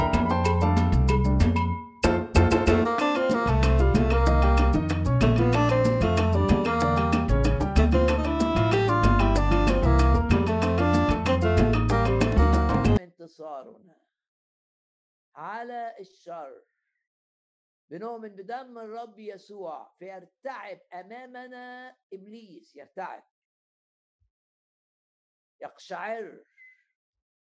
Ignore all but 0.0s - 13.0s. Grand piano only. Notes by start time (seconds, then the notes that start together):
Already playing: E3 A#3 D4
0.00 A#4 E5 G5 A#5
0.26 B5
0.31 C5 G5 A5 C6
0.61 G3 A3 D4 A4 D5 F5 A5
1.25 G3 A3 D4
2.04 F4 A4 C5
2.36 F4 A4 C5
2.52 F4 A4 C5
2.68 F4 A4 C5
3.00 C4 C5 C6
3.15 F4 F5 F6
3.48 A3 A4 A5
3.63 C4 C5 C6
3.79 F4 F5 F6
4.11 A#3 A#4 A#5
4.27 D#3 D#4 D#5
4.43 G3 G4 G5
4.74 D#3 D#4 D#5
5.06 C#4 C#5 C#6
5.38 F3 F4 F5
5.54 A3 A4 A5
5.69 D4 D5 D6
6.02 F3 F4 F5
6.18 A3 A4 A5
6.35 D4 D5 D6
6.65 A#3 A#4 A#5
6.81 D3 D4 D5
6.96 G3 G4 G5
7.29 C#3 C#4 C#5
7.60 G3 G4 G5
7.92 F3 F4 F5
8.08 A3 A4 A5
8.25 D4 D5 D6
8.56 F3 F4 F5
8.72 A3 A4 A5
8.87 D4 D5 D6
9.19 G3 G4 G5
9.35 D3 D4 D5
9.51 F3 F4 F5
9.82 E3 E4 E5
10.14 A#3 A#4 A#5
10.46 A3 A4 A5
10.62 C4 C5 C6
10.78 F4 F5 F6
11.10 A3 A4 A5
11.26 C4 C5 C6
11.42 F4 F5 F6
11.74 D#4 D#5 D#6
11.90 G3 G4 G5
12.05 C4 C5 C6
12.36 F#3 F#4 F#5
12.69 C4 C5 C6